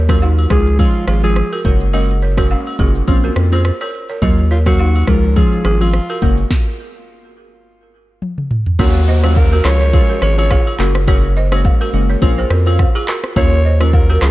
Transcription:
Already playing: D#2
0.09 F#3 A#3 C#4 F4 F#4 A#4, kick, cross-stick, high agogo, shaker
0.22 D#4 F#4, low woodblock, shaker
0.37 high agogo, shaker
0.50 C#2 F3 G#3 C#4 F4 G#4, kick, cross-stick, shaker
0.66 shaker
0.79 F3 G#3 C#4 F4, kick, high agogo, shaker
0.95 shaker
1.07 G#1 F4 G#4, cross-stick, shaker
1.23 F3 G#3 C#4 F4 G#4, high agogo, shaker
1.36 cross-stick, shaker
1.52 F#4 A#4, high agogo, shaker
1.64 F#1 G#3 A#3 C#4 F#4 A#4, kick, shaker
1.80 shaker
1.93 G#3 A#3 C#4 F#4 A#4 D#5, high agogo, shaker
2.09 shaker
2.21 A#4 C#5, shaker
2.37 G#3 A#3 C#4 F#4 A#4, kick, cross-stick, high agogo, shaker
2.50 C#4 F#4, low woodblock, shaker
2.66 high agogo, shaker
2.79 F#1 G#3 A#3 C#4 F4 F#4 G#4, kick, shaker
2.95 shaker
3.07 A#1 A#3 C4 C#4 F4, kick, high agogo, shaker
3.23 F#4 A#4, shaker
3.36 F2, cross-stick, shaker
3.52 A#3 C4 C#4 F4 G#4 C5, high agogo, shaker
3.65 cross-stick, shaker
3.80 A#4 C#5, high agogo, shaker
3.94 shaker
4.09 A#4 C#5, shaker
4.22 D#2 F#3 A#3 C#4 F4 A#4 D#5, kick, high agogo, shaker
4.37 shaker
4.50 F4 A#4 C#5, shaker
4.66 F#3 A#3 C#4 F#4 A#4 F5, kick, cross-stick, high agogo, shaker
4.79 D#4 F#4, low woodblock, shaker
4.95 high agogo, shaker
5.07 C#2 F3 G#3 C#4 F4 G#4 A#4, kick, cross-stick, shaker
5.23 shaker
5.36 F3 G#3 C#4 F4 G#4, kick, high agogo, shaker
5.52 shaker
5.65 G#1 F4 G#4, cross-stick, shaker
5.80 F3 G#3 C#4 F4, high agogo, shaker
5.93 cross-stick, shaker
6.09 F#4 A#4, high agogo, shaker
6.22 F#1 G#3 A#3 C#4 F#4 A#4, kick, shaker
6.37 shaker
6.51 kick, snare
8.22 high tom
8.38 mid tom
8.51 mid tom
8.66 floor tom
8.79 D#2 F#3 A#3 C#4 F4 F#4 A#4 C#5, kick, crash, downlifter, high agogo, shaker
8.95 shaker
9.07 C5 D#5, shaker
9.23 F#3 A#3 C#4 F4, cross-stick, high agogo, shaker
9.36 A#4, kick, low woodblock, shaker
9.52 F#4 A#4, high agogo, shaker
9.64 C#2 F3 G#3 C#4 F4 C#5, cross-stick, clap, shaker
9.80 A#4 C#5, shaker
9.93 F3 G#3 C#4 F4, kick, high agogo, shaker
10.09 F#4 A#4, shaker
10.22 G#1 F4 G#4 C#5, cross-stick, shaker
10.37 F3 G#3 C#4 F4 C#5, high agogo, shaker
10.51 F4 G#4, kick, cross-stick, low woodblock, shaker
10.66 high agogo, shaker
10.79 F#1 G#3 A#3 C#4 F#4 A#4, clap
10.94 cross-stick, shaker
11.07 G#3 A#3 C#4 F#4 A#4 C#5, kick, high agogo, shaker
11.23 shaker
11.36 C5 D#5, shaker
11.52 G#3 A#3 C#4 F#4, cross-stick, high agogo, shaker
11.65 kick, low woodblock, shaker
11.80 F#4 A#4, high agogo, shaker
11.93 F#1 G#3 A#3 C#4 F#4, shaker
12.09 A#4 C#5, shaker
12.22 A#1 A#3 C4 C#4 F4, kick, high agogo, shaker
12.38 G#4 C5, shaker
12.50 F2 F#4 A#4, cross-stick, shaker
12.66 A#3 C4 C#4 F4, high agogo, shaker
12.79 kick, cross-stick, low woodblock, shaker
12.95 F4 G#4, high agogo, shaker
13.08 F#4 A#4, clap
13.23 cross-stick, shaker
13.36 D#2 F#3 A#3 C#4 F4 A#4 C#5, kick, high agogo, shaker
13.52 shaker
13.64 C5 D#5, shaker
13.80 F#3 A#3 C#4 F4 A#4, cross-stick, high agogo, shaker
13.93 A#4, kick, low woodblock, shaker
14.09 F#4 A#4, high agogo, shaker
14.22 C#2 F3 G#3 C#4 F4 G#4, cross-stick, clap, shaker

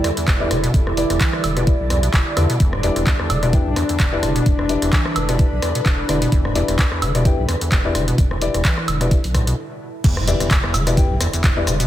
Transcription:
Already playing: D3 G3 E4 A4 D5
0.04 E2, cross-stick, open hi-hat
0.17 E2, closed hi-hat
0.27 E1 E2, kick, cross-stick, clap, closed hi-hat
0.40 E2 E4 G4 B4 D5
0.51 E1 D3, cross-stick, open hi-hat
0.63 B2, closed hi-hat
0.74 E1 E2, kick, closed hi-hat
0.87 E2, cross-stick
0.97 E4 G4 B4 D5, open hi-hat
1.10 E1 E2, cross-stick, closed hi-hat
1.20 E3, kick, clap, closed hi-hat
1.33 cross-stick
1.44 E1 D3, open hi-hat, high woodblock
1.57 B2 E4 G4 B4 D5, cross-stick, closed hi-hat
1.67 kick, closed hi-hat
1.80 B1
1.90 E2, cross-stick, open hi-hat
2.03 B2, closed hi-hat
2.14 E1, kick, cross-stick, clap, closed hi-hat
2.37 E2 D3 E4 G4 B4 D5, cross-stick, open hi-hat, high woodblock
2.50 B2, closed hi-hat
2.60 E1 E2 D4, kick, closed hi-hat
2.73 A2, cross-stick
2.83 E2 E4 G4 B4 D5, open hi-hat
2.96 E1 E2 B4, cross-stick, closed hi-hat
3.06 E2, kick, clap, closed hi-hat
3.19 E2, cross-stick
3.30 E1 D3, open hi-hat, high woodblock
3.43 B2 E4 G4 B4 D5, cross-stick, closed hi-hat
3.53 E2 E4 G4 B4 G5, kick, closed hi-hat
3.66 B1 A2
3.76 E2, cross-stick, open hi-hat
3.89 E2, closed hi-hat
4.00 E1 E2, kick, cross-stick, clap, closed hi-hat
4.12 E2 E4 G4 B4 D5
4.23 E1 D3, cross-stick, open hi-hat
4.36 B2, closed hi-hat
4.46 E1 E2, kick, closed hi-hat
4.59 E2, cross-stick
4.69 E4 G4 B4 D5, open hi-hat
4.82 E1 E2, cross-stick, closed hi-hat
4.93 E3, kick, clap, closed hi-hat
5.05 cross-stick
5.16 E1 D3, open hi-hat, high woodblock
5.29 B2 E4 G4 B4 D5, cross-stick, closed hi-hat
5.39 kick, closed hi-hat
5.52 B1
5.62 E2, cross-stick, open hi-hat
5.75 B2, closed hi-hat
5.86 E1, kick, cross-stick, clap, closed hi-hat
6.09 E1 D3 E4 G4 B4 D5, cross-stick, open hi-hat
6.22 B2, closed hi-hat
6.32 E1 E2, kick, closed hi-hat
6.45 A2, cross-stick
6.55 E2 E4 G4 B4 D5, open hi-hat
6.68 E1 E2, cross-stick, closed hi-hat
6.79 kick, clap, closed hi-hat
6.92 E2, cross-stick
7.02 E1 D3, open hi-hat, high woodblock
7.15 B2 E4 G4 B4 D5, cross-stick, closed hi-hat
7.25 E2 E4 G4 B4 G5, kick, closed hi-hat
7.38 B1 A2
7.49 E2, cross-stick, open hi-hat
7.61 E2, closed hi-hat
7.72 E1 E2, kick, cross-stick, clap, closed hi-hat
7.85 E2 E4 G4 B4 D5
7.95 E1 D3, cross-stick, open hi-hat
8.08 B2, closed hi-hat
8.18 E1 E2, kick, closed hi-hat
8.31 E2, cross-stick
8.41 E4 G4 B4 D5, open hi-hat
8.54 E1 E2, cross-stick, closed hi-hat
8.65 E3, kick, clap, closed hi-hat
8.78 cross-stick
8.88 E1 D3, open hi-hat, high woodblock
9.01 B2 E4 G4 B4 D5, cross-stick, closed hi-hat
9.11 kick, closed hi-hat
9.24 B1, open hi-hat
9.34 A2, kick, cross-stick, open hi-hat
9.47 B2, closed hi-hat
10.04 E1 E2 D3 G3 E4, kick, closed hi-hat, crash, impact, shaker
10.17 A2, cross-stick
10.27 E2 E4 G4 A4 B4 D5, open hi-hat, shaker
10.40 E1 E2, cross-stick, closed hi-hat, shaker
10.51 E2, kick, clap, closed hi-hat, shaker
10.57 D5
10.63 E2, cross-stick
10.74 E1 D3, open hi-hat, high woodblock, shaker
10.87 B2 E4 G4 B4 D5, cross-stick, closed hi-hat, shaker
10.97 E2 E4 G4 B4 G5, kick, closed hi-hat, shaker
11.10 B1 A2
11.20 E2, cross-stick, open hi-hat, shaker
11.33 E2, closed hi-hat, shaker
11.44 E1, kick, cross-stick, clap, closed hi-hat, shaker
11.56 E2 E4 G4 B4 D5
11.67 E1 D3, cross-stick, open hi-hat, shaker
11.80 B2, closed hi-hat, shaker

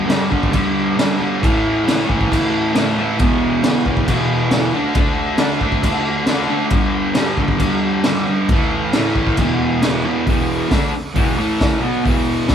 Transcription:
0.06 G2 D3 G3, snare, crash
0.30 G2 D3 G3, kick
0.43 kick
0.52 G2 D3 G3, kick, crash
0.97 G2 D3 G3, snare, crash
1.20 G2 D3 G3
1.41 A2 E3 A3, kick, crash
1.84 A2 E3 A3
1.88 snare, crash
2.06 A2 E3 A3, kick
2.21 kick
2.30 A2 E3 A3, kick, crash
2.73 A2 E3 A3, snare, crash
2.97 A2 E3 A3
3.18 E2 B2 E3, kick, crash
3.63 E2 B2 E3, snare, crash
3.86 E2 B2 E3, kick
3.97 kick
4.06 E2 B2 E3, kick, crash
4.51 E2 B2 E3, snare, crash
4.73 D3 A3 D4
4.95 D3 A3 D4, kick, crash
5.38 D3 A3 D4, snare, crash
5.60 D3 A3 D4, kick
5.72 kick
5.83 D3 A3 D4, kick, crash
6.26 D3 A3 D4, snare, crash
6.48 D3 A3 D4
6.70 G2 D3 G3, kick, crash
7.14 G2 D3 G3, snare, crash
7.37 G2 D3 G3, kick
7.48 kick
7.58 G2 D3 G3, kick, crash
8.04 G2 D3 G3, snare, crash
8.27 G2 D3 G3
8.49 A2 E3 A3, kick, crash
8.93 A2 E3 A3, snare, crash
9.15 A2 E3 A3, kick
9.27 kick
9.37 E2 B2 E3, kick, crash
9.82 E2 B2 E3, snare, crash
10.05 E2 B2 E3
10.27 E2 B2 E3, kick, open hi-hat
10.70 D3 A3 D4, kick, snare, open hi-hat
10.93 muted distorted electric guitar stroke
11.15 E2 B2 E3, kick, open hi-hat
11.36 A2 E3 A3
11.61 kick, snare, open hi-hat
11.80 B2 F#3 B3
12.04 E2 B2 E3, kick, open hi-hat
12.48 D3 A3 D4, kick, snare, open hi-hat

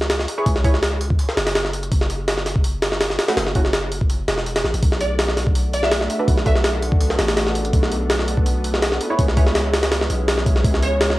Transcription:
Already playing: C#2
0.01 snare
0.10 snare, open hi-hat
0.20 snare
0.28 open hi-hat
0.38 E4 G#4 B4 C#5
0.46 C#2, kick, open hi-hat
0.56 snare
0.64 E4 G#4 B4 C#5, kick, open hi-hat
0.74 snare
0.83 snare, open hi-hat
1.01 open hi-hat
1.10 kick
1.19 open hi-hat
1.29 snare
1.37 F#1, snare, open hi-hat
1.47 snare, open hi-hat
1.55 snare, open hi-hat
1.65 snare
1.73 open hi-hat
1.83 closed hi-hat
1.92 F#1, kick, open hi-hat
2.01 snare
2.10 open hi-hat
2.28 snare, open hi-hat
2.38 snare
2.46 snare, open hi-hat
2.56 kick
2.64 open hi-hat
2.82 snare, open hi-hat
2.92 snare
3.01 snare, open hi-hat
3.10 snare
3.19 snare, open hi-hat
3.28 A3 C#4 E4 F#4, snare, open hi-hat
3.37 F#1, snare, open hi-hat
3.47 snare
3.55 A3 C#4 E4 F#4, kick, open hi-hat
3.65 snare
3.73 snare, open hi-hat
3.92 open hi-hat
4.01 kick
4.10 open hi-hat
4.28 E1, snare, open hi-hat
4.38 snare
4.46 open hi-hat
4.56 snare, open hi-hat
4.64 A1, snare
4.74 A1, open hi-hat
4.82 B1 A3 B3 D4 F#4, kick, open hi-hat
4.92 snare
5.00 D5, open hi-hat
5.19 snare, open hi-hat
5.28 snare
5.37 snare, open hi-hat
5.47 kick
5.55 open hi-hat
5.73 D5, open hi-hat
5.83 E5, snare
5.91 snare, open hi-hat
6.01 snare
6.10 open hi-hat
6.19 D4 F#4 A4 B4
6.28 B1, kick, open hi-hat
6.38 snare
6.46 D4 F#4 A4 B4 E5, kick, open hi-hat
6.56 snare
6.64 snare, open hi-hat
6.83 open hi-hat
6.92 kick
7.01 open hi-hat
7.10 snare
7.19 A1, snare, open hi-hat
7.29 snare, open hi-hat
7.37 snare, open hi-hat
7.47 snare
7.55 open hi-hat
7.65 closed hi-hat
7.73 B1, kick, open hi-hat
7.83 snare
7.92 open hi-hat
8.10 snare, open hi-hat
8.19 snare
8.28 open hi-hat
8.37 kick
8.46 open hi-hat
8.64 open hi-hat
8.74 snare
8.82 snare, open hi-hat
8.92 snare
9.01 open hi-hat
9.10 E4 G#4 B4 C#5
9.18 C#2 G#3 C#4 E4, kick, open hi-hat
9.28 snare
9.37 E4 G#4 B4 C#5, kick, open hi-hat
9.47 snare
9.55 snare, open hi-hat
9.74 snare, open hi-hat
9.83 snare, open hi-hat
9.92 snare, open hi-hat
10.01 snare
10.10 B1, open hi-hat
10.28 snare, open hi-hat
10.38 snare
10.46 kick, open hi-hat
10.56 snare
10.64 C#2, kick, open hi-hat
10.74 snare
10.83 C#5, open hi-hat
11.01 snare, open hi-hat
11.10 snare

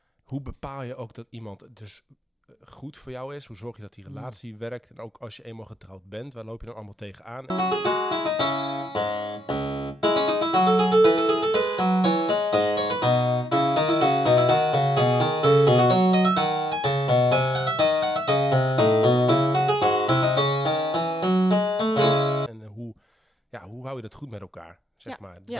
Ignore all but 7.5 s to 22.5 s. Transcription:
Already playing: F#3 C#4
7.59 F#4
7.72 G#4
7.85 G#3 F#4
8.11 E4
8.25 D#4
8.39 C#3 C#4 E4
8.95 G#2
9.49 C#2
10.03 G#3 E4
10.16 C#4
10.28 D#4
10.41 E4
10.54 F#3 F#4
10.67 A4
10.79 G#4
10.92 A4
11.04 E3 B4
11.18 A4
11.29 G#4
11.43 A4
11.54 G#3 B4
11.79 F#3
12.04 E3 C#5
12.29 G#3
12.53 G#2 D#5
12.77 C#5
12.90 B4
13.02 B2 D#4
13.52 C#3 E4
13.76 D#3 D#4
13.89 E4
14.01 C#3 F#4
14.26 B2 D#4
14.37 E4
14.49 D#3 F#4
14.73 C#3
14.97 B2 G#4
15.20 D#3
15.43 C#3 A4
15.67 B2 G#4
15.78 F#4
15.90 F#3 C#5
16.13 D#5
16.25 E5
16.37 D#3 F#5
16.72 G#5
16.84 C#3 A5
17.08 B2
17.32 C3 G#5
17.55 F#5
17.67 E5
17.79 D#3 D#5
18.02 F#5
18.16 E5
18.28 C#3 D#5
18.52 C3
18.78 A2 D#4
19.03 B2
19.28 C#3 E4
19.54 F#4
19.68 G#4
19.82 G#2 F#4
20.09 C3 E4
20.23 D#4
20.37 C#3 C#4
20.65 D#3
20.94 E3
21.23 F#3
21.51 G#3
21.80 A3
21.96 C#3 G#3
22.01 C#4 E4

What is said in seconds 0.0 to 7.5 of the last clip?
hoe bepaal je ook dat iemand dus goed voor jou is? Hoe zorg je dat die relatie werkt? En ook als je eenmaal getrouwd bent, waar loop je dan allemaal tegenaan?